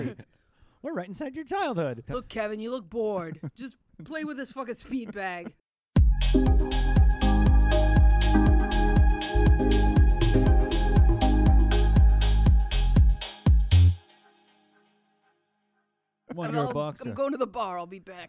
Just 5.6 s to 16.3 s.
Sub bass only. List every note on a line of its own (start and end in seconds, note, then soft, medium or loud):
5.96 6.64 F1 medium
6.71 7.14 F1 medium
7.21 8.51 G#1 medium
8.71 9.14 F1 medium
9.34 9.89 G#1 medium
9.96 10.64 F1 loud
10.71 11.14 F1 medium
11.21 12.51 G#1 medium
12.71 13.14 F1 medium
13.71 13.87 F2 loud